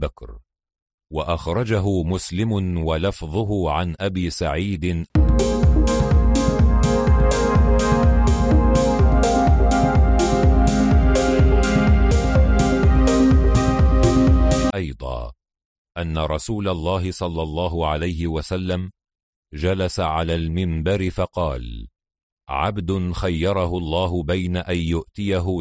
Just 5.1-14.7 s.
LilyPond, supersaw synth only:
\new Staff \with { instrumentName = "Supersaw synth" } { \time 4/4 \key aes \major \tempo 4 = 125 <bes aes' c''>4. <bes aes' c''>2~ <bes aes' c''>8 | <bes aes' c''>4. <bes aes' c''>2~ <bes aes' c''>8 | <aes g' f''>4. <aes g' f''>2~ <aes g' f''>8 | <aes g' f''>4. <aes g' f''>2~ <aes g' f''>8 |
<c' g' ees''>4. <c' g' ees''>2~ <c' g' ees''>8 | }